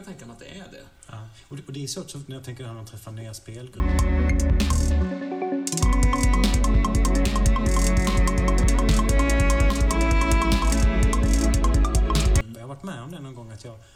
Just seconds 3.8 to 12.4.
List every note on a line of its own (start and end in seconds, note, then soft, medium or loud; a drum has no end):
3.80 5.01 D2 medium
3.80 4.97 F#3 medium
3.80 4.98 D4 medium
3.80 4.98 C#5 medium
3.80 4.97 F#5 medium
3.80 4.98 A5 medium
3.89 3.98 C#4 medium
3.99 4.06 F#3 medium
3.99 kick loud
3.99 closed hi-hat medium
3.99 high woodblock medium
4.09 4.16 C#4 medium
4.19 4.26 B3 medium
4.29 4.38 C#4 loud
4.29 kick loud
4.29 high woodblock medium
4.40 4.49 C#4 medium
4.40 closed hi-hat medium
4.50 4.57 F#3 medium
4.50 kick loud
4.60 4.67 C#4 medium
4.60 snare loud
4.70 4.77 B3 medium
4.70 kick medium
4.70 closed hi-hat medium
4.70 high woodblock medium
4.73 kick medium
4.73 closed hi-hat medium
4.75 kick medium
4.75 closed hi-hat medium
4.78 kick medium
4.78 closed hi-hat soft
4.80 4.89 C#4 loud
4.80 kick soft
4.80 closed hi-hat soft
4.83 kick soft
4.83 closed hi-hat soft
4.85 kick soft
4.85 closed hi-hat soft
4.88 5.00 C#4 medium
4.88 kick soft
4.88 closed hi-hat soft
5.01 5.08 F#3 medium
5.11 5.18 C#4 medium
5.21 5.28 C#4 medium
5.31 5.40 F#4 medium
5.42 5.51 F#4 loud
5.52 5.56 C#4 medium
5.67 closed hi-hat medium
5.72 5.79 E3 medium
5.72 closed hi-hat medium
5.77 closed hi-hat medium
5.82 9.07 F#1 medium
5.82 5.89 F#3 medium
5.82 12.32 A3 medium
5.82 6.60 B3 loud
5.82 9.06 C#4 medium
5.82 12.41 E4 medium
5.82 9.06 F#4 medium
5.82 12.32 C#5 medium
5.82 12.41 E5 medium
5.82 kick loud
5.82 closed hi-hat medium
5.82 high woodblock soft
5.86 high woodblock soft
5.89 6.00 C#4 medium
5.89 closed hi-hat soft
5.89 high woodblock soft
5.93 high woodblock medium
6.03 6.10 B3 medium
6.03 kick loud
6.03 closed hi-hat medium
6.13 6.22 C#4 loud
6.13 closed hi-hat soft
6.13 high woodblock medium
6.16 closed hi-hat soft
6.18 closed hi-hat soft
6.21 kick loud
6.21 closed hi-hat soft
6.23 6.33 C#4 medium
6.23 closed hi-hat loud
6.34 6.40 F#3 medium
6.34 closed hi-hat soft
6.34 high woodblock medium
6.44 6.51 C#4 medium
6.44 snare loud
6.54 6.61 B3 medium
6.54 kick loud
6.54 closed hi-hat medium
6.64 7.07 A3 medium
6.64 6.73 C#4 loud
6.64 closed hi-hat medium
6.64 high woodblock medium
6.74 6.84 C#4 medium
6.74 kick loud
6.85 6.91 F#3 medium
6.85 closed hi-hat soft
6.85 high woodblock medium
6.95 7.02 C#4 medium
6.95 kick loud
6.95 closed hi-hat soft
7.05 7.27 F#3 medium
7.05 7.12 B3 medium
7.05 closed hi-hat loud
7.05 high woodblock medium
7.15 7.24 C#4 loud
7.15 closed hi-hat soft
7.25 7.47 G#3 medium
7.25 7.35 C#4 medium
7.25 kick loud
7.25 snare loud
7.25 closed hi-hat medium
7.36 7.42 F#3 medium
7.36 closed hi-hat soft
7.36 high woodblock medium
7.46 7.68 A3 loud
7.46 7.53 C#4 medium
7.46 kick loud
7.46 closed hi-hat medium
7.56 7.63 B3 medium
7.56 high woodblock medium
7.66 8.70 F#3 loud
7.66 7.75 C#4 loud
7.66 kick loud
7.66 closed hi-hat soft
7.69 closed hi-hat soft
7.71 closed hi-hat soft
7.74 7.86 C#4 medium
7.74 closed hi-hat soft
7.76 closed hi-hat soft
7.76 high woodblock medium
7.79 closed hi-hat medium
7.82 closed hi-hat medium
7.84 7.93 F#3 medium
7.84 closed hi-hat medium
7.87 closed hi-hat loud
7.97 8.04 C#4 medium
7.97 kick loud
7.97 closed hi-hat soft
7.99 closed hi-hat soft
8.02 closed hi-hat soft
8.05 8.14 B3 medium
8.05 snare loud
8.05 closed hi-hat soft
8.07 closed hi-hat medium
8.07 high woodblock medium
8.10 closed hi-hat soft
8.10 high woodblock soft
8.12 closed hi-hat soft
8.12 high woodblock soft
8.15 8.26 C#4 loud
8.15 kick loud
8.15 closed hi-hat soft
8.15 high woodblock soft
8.27 8.37 C#4 medium
8.27 closed hi-hat medium
8.27 high woodblock medium
8.38 8.44 F#3 medium
8.38 kick loud
8.38 closed hi-hat soft
8.48 8.55 C#4 medium
8.48 closed hi-hat soft
8.48 high woodblock medium
8.58 8.65 B3 medium
8.58 closed hi-hat soft
8.63 kick loud
8.68 8.77 A3 medium
8.68 8.77 C#4 loud
8.68 closed hi-hat loud
8.75 8.84 B3 medium
8.75 8.88 C#4 medium
8.75 closed hi-hat soft
8.75 high woodblock medium
8.82 9.10 A3 loud
8.89 8.95 F#3 medium
8.89 kick loud
8.89 snare loud
8.89 closed hi-hat soft
8.91 closed hi-hat soft
8.94 closed hi-hat soft
8.96 9.06 C#4 medium
8.96 closed hi-hat medium
8.99 closed hi-hat soft
8.99 high woodblock medium
9.09 12.34 A1 medium
9.09 9.16 B3 medium
9.09 9.90 C#4 loud
9.09 12.32 C#4 medium
9.09 12.32 G#4 medium
9.09 kick loud
9.09 closed hi-hat loud
9.19 9.28 C#4 loud
9.19 closed hi-hat soft
9.19 high woodblock medium
9.29 9.39 C#4 medium
9.29 closed hi-hat medium
9.40 9.47 F#3 medium
9.40 kick loud
9.40 closed hi-hat soft
9.50 9.57 C#4 medium
9.50 closed hi-hat loud
9.50 high woodblock medium
9.60 9.67 B3 medium
9.60 kick loud
9.60 closed hi-hat soft
9.70 9.79 C#4 loud
9.70 snare loud
9.70 high woodblock medium
9.75 closed hi-hat medium
9.80 9.90 C#4 medium
9.80 kick loud
9.80 closed hi-hat soft
9.91 9.98 F#3 medium
9.91 10.74 E4 loud
9.91 closed hi-hat medium
9.91 high woodblock soft
10.01 10.08 C#4 medium
10.01 closed hi-hat soft
10.11 10.18 B3 medium
10.11 kick loud
10.11 closed hi-hat soft
10.21 10.30 C#4 loud
10.21 closed hi-hat soft
10.21 high woodblock medium
10.31 10.41 C#4 medium
10.31 kick loud
10.31 closed hi-hat loud
10.42 10.49 F#3 medium
10.42 closed hi-hat soft
10.42 high woodblock medium
10.52 10.59 C#4 medium
10.52 kick loud
10.52 snare loud
10.62 10.69 B3 medium
10.62 closed hi-hat soft
10.62 high woodblock medium
10.65 closed hi-hat soft
10.67 closed hi-hat soft
10.70 11.54 A3 loud
10.70 10.81 C#4 loud
10.70 closed hi-hat soft
10.72 closed hi-hat medium
10.75 closed hi-hat soft
10.77 closed hi-hat soft
10.80 10.92 C#4 medium
10.80 kick loud
10.80 closed hi-hat soft
10.82 closed hi-hat soft
10.93 11.00 F#3 medium
11.03 11.10 C#4 medium
11.03 kick loud
11.03 closed hi-hat soft
11.13 11.20 B3 medium
11.13 closed hi-hat medium
11.13 high woodblock medium
11.23 11.32 C#4 loud
11.23 kick loud
11.23 closed hi-hat soft
11.26 closed hi-hat soft
11.28 closed hi-hat soft
11.31 closed hi-hat soft
11.33 11.43 C#4 medium
11.33 closed hi-hat medium
11.36 closed hi-hat soft
11.39 closed hi-hat soft
11.41 11.51 F#3 medium
11.41 closed hi-hat soft
11.44 closed hi-hat soft
11.54 11.61 C#4 medium
11.54 kick loud
11.54 closed hi-hat medium
11.64 11.71 B3 medium
11.64 closed hi-hat soft
11.64 high woodblock soft
11.74 11.81 C#4 medium
11.74 kick loud
11.74 closed hi-hat soft
11.84 11.91 F#4 medium
11.84 closed hi-hat soft
11.84 high woodblock medium
11.95 12.02 F#4 loud
11.95 kick loud
11.95 closed hi-hat medium
12.10 high woodblock soft
12.15 12.22 G#3 medium
12.15 snare loud
12.15 closed hi-hat soft
12.20 closed hi-hat medium
12.25 12.35 F#4 medium
12.25 kick loud
12.25 closed hi-hat soft
12.35 12.41 E2 medium
12.35 12.41 D3 medium
12.35 12.40 E3 medium
12.35 12.41 G#3 medium
12.35 12.41 C#4 loud
12.35 12.41 F#4 medium
12.35 12.41 B4 medium
12.35 kick loud
12.35 closed hi-hat medium